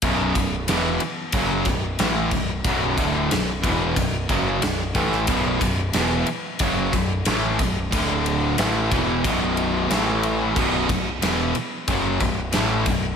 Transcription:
<<
  \new Staff \with { instrumentName = "Distorted electric guitar" } { \clef bass \time 4/4 \key b \minor \tempo 4 = 91 <b,, fis, b,>8 <b,, fis,>8 <e, b, e>8 r8 <fis, cis fis>8 <b,, fis,>8 <a, e a>8 <b,, fis,>8 | <b,, fis, b,>8 <d, a, d>8 <b,, fis,>8 <e, b, e>8 <b,, fis,>8 <fis, cis fis>8 <b,, fis,>8 <a, e a>8 | <b,, fis, b,>8 <b,, fis,>8 <e, b, e>8 r8 <fis, cis fis>8 <b,, fis,>8 <a, e a>8 <b,, fis,>8 | <d, a, d>4 <a, e a>8 <e, b, e>8 <b,, fis, b,>4 <a, e a>4 |
<b,, fis, b,>8 <b,, fis,>8 <e, b, e>8 r8 <fis, cis fis>8 <b,, fis,>8 <a, e a>8 <b,, fis,>8 | }
  \new Staff \with { instrumentName = "Distorted electric guitar" } { \clef bass \time 4/4 \key b \minor <b,, fis, b,>8 <b,, fis,>8 <e, b, e>8 r8 <fis, cis fis>8 <b,, fis,>8 <a, e a>8 <b,, fis,>8 | <b,, fis, b,>8 <d, a, d>8 <b,, fis,>8 <e, b, e>8 <b,, fis,>8 <fis, cis fis>8 <b,, fis,>8 <a, e a>8 | <b,, fis, b,>8 <b,, fis,>8 <e, b, e>8 r8 <fis, cis fis>8 <b,, fis,>8 <a, e a>8 <b,, fis,>8 | <d, a, d>4 <a, e a>8 <e, b, e>8 <b,, fis, b,>4 <a, e a>4 |
<b,, fis, b,>8 <b,, fis,>8 <e, b, e>8 r8 <fis, cis fis>8 <b,, fis,>8 <a, e a>8 <b,, fis,>8 | }
  \new Staff \with { instrumentName = "Overdriven electric guitar" } { \clef bass \time 4/4 \key b \minor <b,, fis, b,>8 <b,, fis,>8 <e, b, e>8 r8 <fis, cis fis>8 <b,, fis,>8 <a, e a>8 <b,, fis,>8 | <b,, fis, b,>8 <d, a, d>8 <b,, fis,>8 <e, b, e>8 <b,, fis,>8 <fis, cis fis>8 <b,, fis,>8 <a, e a>8 | <b,, fis, b,>8 <b,, fis,>8 <e, b, e>8 r8 <fis, cis fis>8 <b,, fis,>8 <a, e a>8 <b,, fis,>8 | <d, a, d>4 <a, e a>8 <e, b, e>8 <b,, fis, b,>4 <a, e a>4 |
<b,, fis, b,>8 <b,, fis,>8 <e, b, e>8 r8 <fis, cis fis>8 <b,, fis,>8 <a, e a>8 <b,, fis,>8 | }
  \new Staff \with { instrumentName = "Picked electric bass" } { \clef bass \time 4/4 \key b \minor b,,,8 b,,,8 e,,8 r8 fis,,8 b,,,8 a,,8 b,,,8 | b,,,8 d,,8 b,,,8 e,,8 b,,,8 fis,,8 b,,,8 a,,8 | b,,,8 b,,,8 e,,8 r8 fis,,8 b,,,8 a,,8 b,,,8 | d,,4 a,,8 e,,8 b,,,4 a,,4 |
b,,,8 b,,,8 e,,8 r8 fis,,8 b,,,8 a,,8 b,,,8 | }
  \new DrumStaff \with { instrumentName = "Drums" } \drummode { \time 4/4 <bd cymr>8 <bd cymr>8 <cymr sn>8 cymr8 <bd cymr>8 <bd cymr>8 <cymr sn>8 <bd cymr>8 | <bd cymr>8 <bd cymr>8 <cymr sn>8 <bd cymr>8 <bd cymr>8 <bd cymr>8 <cymr sn>8 <bd cymr>16 sn16 | <bd cymr>8 <bd cymr>8 <cymr sn>8 cymr8 <bd cymr>8 <bd cymr>8 <cymr sn>8 <bd cymr>8 | <bd cymr>8 cymr8 <cymr sn>8 <bd cymr>8 <bd cymr>8 cymr8 <cymr sn>8 cymr8 |
<cymc bd>8 <bd cymr>8 <cymr sn>8 cymr8 <bd cymr>8 <bd cymr>8 <cymr sn>8 <bd cymr>8 | }
>>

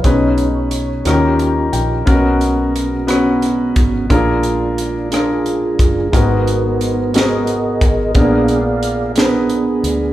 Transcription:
<<
  \new Staff \with { instrumentName = "Grand piano" } { \time 6/8 \key aes \dorian \tempo 4. = 59 << { r2 r8 g''8 | r2. | r2. | r2. |
r2. | } \\ { <cis' dis' gis' b'>4~ <cis' dis' gis' b'>16 r16 <des' ees' ges' g' bes'>4~ <des' ees' ges' g' bes'>16 r16 | <bes ces' des' ges' bes'>4~ <bes ces' des' ges' bes'>16 r16 <ces' des' ges' ces''>4~ <ces' des' ges' ces''>16 r16 | <d' f' aes' bes'>4~ <d' f' aes' bes'>16 r16 <d' f' aes' bes'>4~ <d' f' aes' bes'>16 r16 | <bes ces' ges' aes' bes'>4~ <bes ces' ges' aes' bes'>16 r16 <ces' ges' aes' bes'>4~ <ces' ges' aes' bes'>16 r16 |
<ces' d' aes' bes'>4~ <ces' d' aes' bes'>16 r16 <ces' d' aes' bes' ces''>4~ <ces' d' aes' bes' ces''>16 r16 | } >> }
  \new Staff \with { instrumentName = "Grand piano" } { \clef bass \time 6/8 \key aes \dorian b,4. ees4. | ces4. r4. | bes,4. r4. | aes,4. r4. |
bes,4. r4. | }
  \new Staff \with { instrumentName = "Tonewheel organ" } { \time 6/8 \key aes \dorian << { cis''2 r4 | r2. | r4. <d' f' aes'>4. | <ees' ges' ces''>4. <ges' aes' ees''>4. |
<aes' d'' f''>4. <ces' d' aes'>4. | } \\ { <gis cis' dis'>8 r4 <des' f' g'>4. | <aes ces' des' ges'>2. | <aes d' f'>2. | <ces' bes'>4. <aes ces'>8 r4 |
<aes ces' d'>8 r2 r8 | } >> }
  \new Staff \with { instrumentName = "Fingered electric bass" } { \clef bass \time 6/8 \key aes \dorian b,,4. ees,4 bes,,8 | ces,2~ ces,8 aes,,8 | bes,,2~ bes,,8 ges,,8 | aes,,2~ aes,,8 aes,,8 |
bes,,2~ bes,,8 d,8 | }
  \new DrumStaff \with { instrumentName = "Drums" } \drummode { \time 6/8 <hh bd>8 hh8 hh8 <hh ss>8 hh8 hh8 | <hh bd>8 hh8 hh8 <hh ss>8 <hh ss>8 <hh bd>8 | <hh bd>8 hh8 hh8 <hh ss>8 hh8 <hh bd>8 | <hh bd>8 hh8 hh8 <hh sn>8 hh8 <hh bd>8 |
<hh bd>8 hh8 hh8 <hh sn>8 hh8 hh8 | }
>>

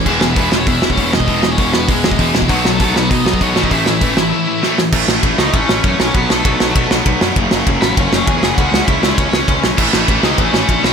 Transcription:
<<
  \new Staff \with { instrumentName = "Overdriven electric guitar" } { \time 4/4 \key a \lydian \tempo 4 = 198 <gis gis'>8. <b b'>8. <cis' cis''>8 <e' e''>8. <cis' cis''>8. <dis' dis''>8~ | <dis' dis''>8. <cis' cis''>8. <b b'>8 <gis gis'>4. r8 | <fis fis'>8. <a a'>8. <b b'>8 <dis' dis''>8 <dis' dis''>8 <cis' cis''>8. <dis' dis''>16 | <e' e''>2. r4 |
r4. <dis' dis''>8 <cis' cis''>4. <cis' cis''>8 | <b b'>8 <a a'>2 r4. | r4. <b b'>8 <cis' cis''>4 <gis' gis''>4 | <fis' fis''>8 <fis' fis''>8 <e' e''>4 <cis' cis''>8 <cis' cis''>4 r8 |
r4. <dis' dis''>8 <cis' cis''>4. <cis' cis''>8 | }
  \new Staff \with { instrumentName = "Distorted electric guitar" } { \time 4/4 \key a \lydian <e gis b e'>2 <e gis b e'>2 | <e gis b e'>2 <e gis b e'>2 | <b, dis fis b dis'>2 <b, dis fis b dis'>4. <a, e a cis' e'>8~ | <a, e a cis' e'>4. <a, e a cis' e'>2 r8 |
r1 | r1 | r1 | r1 |
<a, e a cis' e'>2.~ <a, e a cis' e'>8 <b, fis b dis'>8 | }
  \new Staff \with { instrumentName = "Distorted electric guitar" } { \clef bass \time 4/4 \key a \lydian <e, b, e>8 <e, b,>8 <e, b, e>8 <e, b,>8 <e, b,>8 <e, b,>8 <e, b, e>8 <e, b,>8 | <e, b, e>8 <e, b,>8 <e, b, e>8 <e, b,>8 <e, b,>8 <e, b,>8 <e, b, e>8 <e, b,>8 | <b, fis b>8 <b, fis>8 <b, fis b>8 <b, fis>8 <b, fis>8 <b, fis>8 <b, fis b>8 <a, e a>8 | <a, e a>8 <a, e>8 <a, e a>8 <a, e>8 <a, e>8 <a, e>8 <a, e a>8 <a, e>8 |
<a, e a>8 <a, e a>8 <a, e a>8 <a, e a>8 <a, e a>8 <a, e a>8 <a, e a>8 <b, fis b>8 | <b, fis b>8 <b, fis b>8 <b, fis b>8 <b, fis b>8 <b, fis b>8 <b, fis b>8 <b, fis b>8 <b, fis b>8 | <fis, cis fis>8 <fis, cis fis>8 <fis, cis fis>8 <fis, cis fis>8 <fis, cis fis>8 <fis, cis fis>8 <fis, cis fis>8 <fis, cis fis>8 | <cis gis cis'>8 <cis gis cis'>8 <cis gis cis'>8 <cis gis cis'>8 <cis gis cis'>8 <cis gis cis'>8 <cis gis cis'>8 <cis gis cis'>8 |
<a, e a>8 <a, e a>8 <a, e a>8 <a, e a>8 <a, e a>8 <a, e a>8 <a, e a>8 <b, fis b>8 | }
  \new Staff \with { instrumentName = "Picked electric bass" } { \clef bass \time 4/4 \key a \lydian e,,8 e,,8 e,,8 e,,8 e,8 e,,8 e,,8 e,,8 | e,,8 e,,8 e,,8 e,,8 e,8 e,,8 e,,8 e,,8 | b,,8 b,,8 b,,8 b,,8 b,8 b,,8 b,,8 a,,8 | a,,8 a,,8 a,,8 a,,8 r2 |
a,,8 a,,8 a,,8 cis,8 a,,8 a,,8 fis,8 b,,8 | b,,8 b,,8 b,,8 b,,8 b,,8 b,,8 b,,8 fis,8 | fis,,8 fis,,8 fis,,8 a,,8 fis,,8 fis,,8 e,8 fis,,8 | cis,8 cis,8 cis,8 cis,8 cis,8 cis,8 cis,8 b,,8 |
a,,8 a,,8 a,,8 cis,8 a,,8 a,,8 ais,,8 b,,8 | }
  \new DrumStaff \with { instrumentName = "Drums" } \drummode { \time 4/4 <cymc bd>8 sn8 <hho bd>8 sn8 <hho bd>8 sn16 bd16 <hho bd>8 sn16 bd16 | <hho bd>8 sn8 <hho bd>8 sn8 <hho bd>8 sn16 bd16 <hho bd>8 sn16 bd16 | <hho bd>8 sn8 <hho bd>8 sn8 <hho bd>8 sn16 bd16 <hho bd>8 sn16 bd16 | <hho bd>8 sn8 <hho bd>8 sn8 r4 sn8 sn8 |
<cymc bd>8 sn8 <bd cymr>8 sn8 <bd cymr>8 sn8 <bd cymr>8 sn8 | <bd cymr>8 sn8 <bd cymr>8 sn8 <bd cymr>8 sn8 <bd cymr>8 sn8 | <bd cymr>8 sn8 <bd cymr>8 sn8 <bd cymr>8 sn8 <bd cymr>8 sn8 | <bd cymr>8 sn8 <bd cymr>8 sn8 <bd cymr>8 sn8 <bd cymr>8 sn8 |
<cymc bd>8 sn8 <bd cymr>8 sn8 <bd cymr>8 sn8 <bd cymr>8 sn8 | }
>>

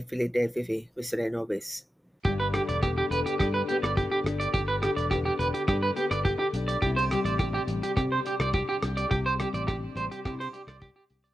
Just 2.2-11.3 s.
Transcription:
<<
  \new Staff \with { instrumentName = "Clean electric guitar" } { \time 4/4 \key g \major \tempo 4 = 105 g'16 b'16 g'16 d''16 g'16 g'16 b'16 g'16 g'16 b'16 g'16 d''16 g'16 g'16 r16 d''16 | g'16 b'16 g'16 d''16 g'16 g'16 b'16 g'16 g'16 b'16 g'16 d''16 g'16 g'16 r16 d''16 | g'16 c''16 g'16 d''16 g'16 g'16 r16 g'16 g'16 c''16 g'16 d''16 g'16 g'16 r16 d''16 | g'16 c''16 g'16 d''16 g'16 r16 c''16 g'16 g'16 c''16 g'16 d''16 g'16 g'16 r16 d''16 | }
  \new Staff \with { instrumentName = "Steel-string acoustic guitar" } { \time 4/4 \key g \major << { g'4 b4 d'8 b8 g'8 d'8 | g'4 b4 d'8 b8 g'8 d'8 | e'16 g'8. d'4 g'8 d'8 g'8 g'8 | g'4 d'4 e'16 g'16 d'8 g'8 r8 | } \\ { g,8 d4 d2~ d8~ | d8 d4 d2~ d8 | c8 g4 g2~ g8 | c8 g4 g2~ g8 | } >> }
  \new Staff \with { instrumentName = "Fingered electric bass" } { \clef bass \time 4/4 \key g \major g,,8. e,,8. e,,16 r16 g,8 r16 g,,8 r16 g,,8 | g,,8. e,,8. e,,16 r16 g,8 r16 g,,8 r16 b,,8 | c,8. a,,8. a,,16 r16 c8 r16 c,8 r16 c,8 | c,8. a,,8. a,,16 r16 c8 r16 c,8 r16 c,8 | }
  \new DrumStaff \with { instrumentName = "Drums" } \drummode { \time 4/4 <hh bd>8 <hh ss>16 hh16 <hh bd ss>8 hh16 hh16 <hh bd ss>8 hh16 <hh ss>16 <hh bd>8 <hh ss>16 hh16 | <hh bd>8 <hh ss>16 hh16 <hh bd ss>8 hh16 hh16 <hh bd ss>8 hh16 <hh ss>16 <hh bd>8 hh16 hh16 | <hh bd>8 <hh ss>16 hh16 <hh bd ss>8 hh16 hh16 <hh bd ss>8 hh16 <hh ss>16 <hh bd>8 <hh ss>16 hh16 | <hh bd>8 <hh ss>16 hh16 <hh bd ss>8 hh16 hh16 <hh bd ss>8 hh16 <hh ss>16 <hh bd>8 hh16 hh16 | }
>>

